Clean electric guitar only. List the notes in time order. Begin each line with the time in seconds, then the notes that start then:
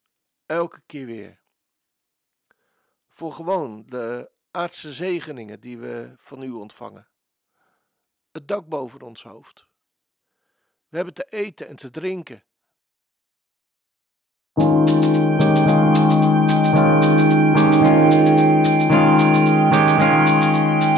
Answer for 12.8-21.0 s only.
14.57 D#3 G#3 C#4 F4
15.39 D#3 G#3 C#4 G4
15.65 D#3 G#3 C#4 F4
16.73 D#3 G#3 C#4
16.77 F4
17.55 D#3 G#3 C#4 G4
17.81 D#3 G#3 C#4 F4
18.90 D#3 G#3 C#4
18.94 F4
19.71 D#3 G#3 C#4 G4
19.98 D#3 G#3 C#4
20.02 F4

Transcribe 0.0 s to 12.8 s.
elke keer weer. Voor gewoon de aardse zegeningen die we van U ontvangen. Het dak boven ons hoofd. We hebben te eten en te drinken.